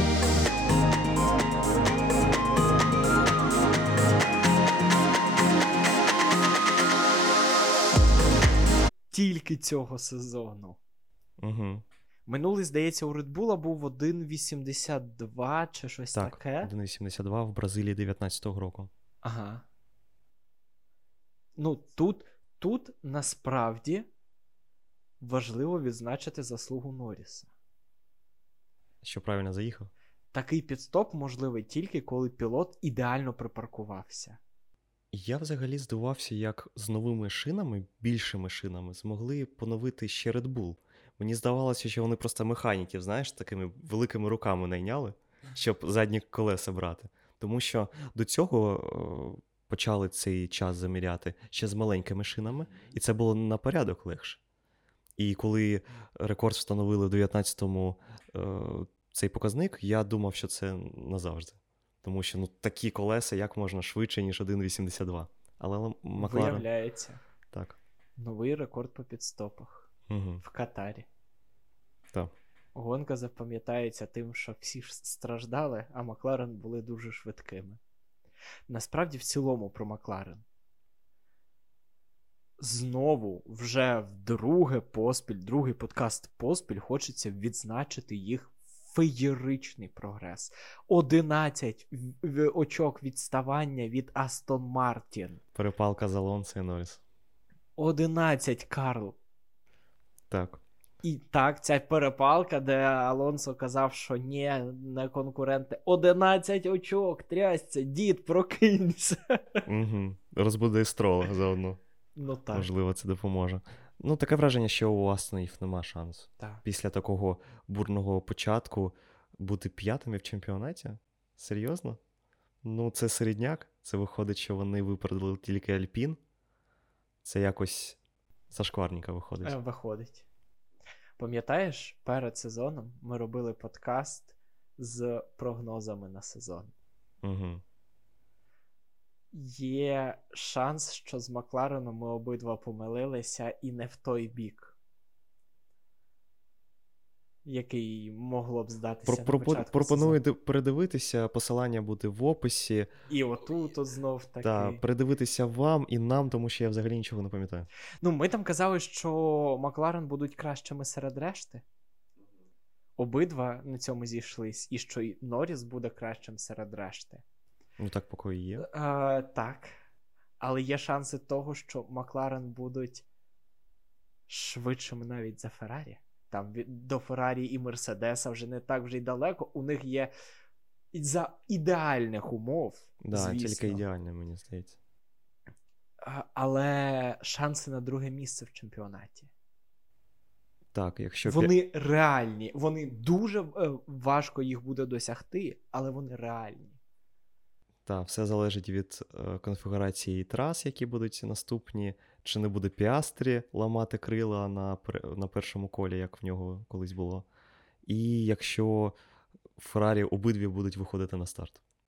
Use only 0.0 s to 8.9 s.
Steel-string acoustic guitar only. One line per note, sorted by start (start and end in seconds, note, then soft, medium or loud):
0.00 0.31 D#3 medium
0.00 0.31 G3 medium
0.00 0.31 A#3 medium
0.00 0.32 A#4 loud
0.34 0.44 D#3 medium
0.34 0.44 G3 medium
0.34 0.45 A#3 medium
0.34 0.45 G4 medium
0.69 1.01 D#3 medium
0.69 1.02 A#3 medium
0.69 1.02 C4 medium
0.69 1.02 G#4 loud
1.04 1.23 D#3 medium
1.04 1.23 A#3 medium
1.04 1.23 C4 medium
1.04 1.24 A#4 medium
1.39 1.58 D#3 medium
1.39 1.58 A#3 medium
1.39 1.59 C4 medium
1.39 1.59 G#4 medium
1.86 2.19 D#3 medium
1.86 2.19 A#3 medium
1.86 2.19 C4 medium
1.86 2.19 A#4 loud
2.21 2.33 D#3 medium
2.21 2.33 A#3 medium
2.21 2.34 C4 medium
2.21 2.34 G#4 medium
2.56 2.89 D#3 loud
2.56 2.89 A#3 medium
2.56 2.89 C4 medium
2.56 2.89 G#4 loud
2.91 3.10 D#3 medium
2.91 3.11 A#3 medium
2.91 3.11 C4 medium
2.91 3.11 A#4 medium
3.26 3.46 D#3 medium
3.26 3.46 A#3 medium
3.26 3.46 C4 medium
3.26 3.46 G#4 medium
3.73 4.06 D#3 medium
3.73 4.06 A#3 medium
3.73 4.06 C4 loud
3.73 4.07 A#4 medium
4.09 4.19 D#3 medium
4.09 4.19 A#3 medium
4.09 4.20 C4 medium
4.09 4.20 G#4 medium
4.44 4.76 F3 medium
4.44 4.77 C4 medium
4.44 4.77 D#4 medium
4.44 4.77 G#4 loud
4.79 4.98 F3 medium
4.79 4.98 C4 medium
4.79 4.98 D#4 medium
4.79 4.99 A#4 medium
5.37 5.70 F3 medium
5.37 5.70 C4 medium
5.37 5.70 D#4 medium
5.37 5.71 G#4 medium
5.73 5.92 F3 medium
5.73 5.92 C4 medium
5.73 5.92 D#4 medium
5.73 5.92 A#4 medium
6.31 6.53 F3 loud
6.31 6.53 C4 medium
6.31 6.54 D#4 medium
6.31 6.54 G#4 medium
6.78 7.00 F3 loud
6.78 7.00 C4 medium
6.78 7.00 D#4 medium
6.78 7.01 G#4 medium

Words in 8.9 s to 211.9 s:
тільки цього сезону. Угу. Минулий, здається, у Bull був 1,82 чи щось так, таке. 1,82 в Бразилії 19-го року. Ага. Ну, тут, тут насправді важливо відзначити заслугу Норріса. Що правильно заїхав? Такий підстоп можливий тільки коли пілот ідеально припаркувався. Я взагалі здивувався, як з новими шинами, більшими шинами, змогли поновити ще Red Bull. Мені здавалося, що вони просто механіків, знаєш, такими великими руками найняли, щоб задні колеса брати. Тому що до цього почали цей час заміряти ще з маленькими шинами, і це було на порядок легше. І коли рекорд встановили в 19-му е, цей показник, я думав, що це назавжди. Тому що ну, такі колеса як можна швидше, ніж 1,82. Але Макларен... Виявляється. Так. Новий рекорд по підстопах угу. в Катарі. Так. Гонка запам'ятається тим, що всі ж страждали, а Макларен були дуже швидкими. Насправді, в цілому, про Макларен. Знову, вже вдруге поспіль, другий подкаст поспіль, хочеться відзначити їх феєричний прогрес. 11 очок відставання від Астон Мартін. Перепалка з Алонсо і Норріс. 11 Карл. Так. І так, ця перепалка, де Алонсо казав, що ні, не конкуренти. 11 очок, трясця, дід, прокинься. Угу. Розбуди строла заодно. Ну так. Можливо, це допоможе. Ну, таке враження, що у Астонів нема шансу. так. Після такого бурного початку бути п'ятими в чемпіонаті? Серйозно? Ну, це середняк. Це виходить, що вони випередили тільки Альпін. Це якось зашкварненько виходить. Е, Виходить. Пам'ятаєш, перед сезоном ми робили подкаст з прогнозами на сезон. Угу. Є шанс, що з Маклареном ми обидва помилилися і не в той бік, який могло б здатися. на початку Пропоную сезону. передивитися, посилання буде в описі. І отут от знов таки. Та передивитися вам і нам, тому що я взагалі нічого не пам'ятаю. Ну, ми там казали, що Макларен будуть кращими серед решти. Обидва на цьому зійшлись, і що і Норріс буде кращим серед решти. Ну так поки є. Е, так. Але є шанси того, що Макларен будуть швидшими навіть за Феррарі. Там до Феррарі і Мерседеса вже не так вже й далеко. У них є за ідеальних умов. Да, звісно. тільки ідеально, мені здається. Але шанси на друге місце в чемпіонаті. Так, якщо Вони реальні. Вони дуже е, важко їх буде досягти, але вони реальні. Та, все залежить від е, конфігурації трас, які будуть наступні, чи не буде піастрі ламати крила на, на першому колі, як в нього колись було. І якщо Феррарі обидві будуть виходити на старт.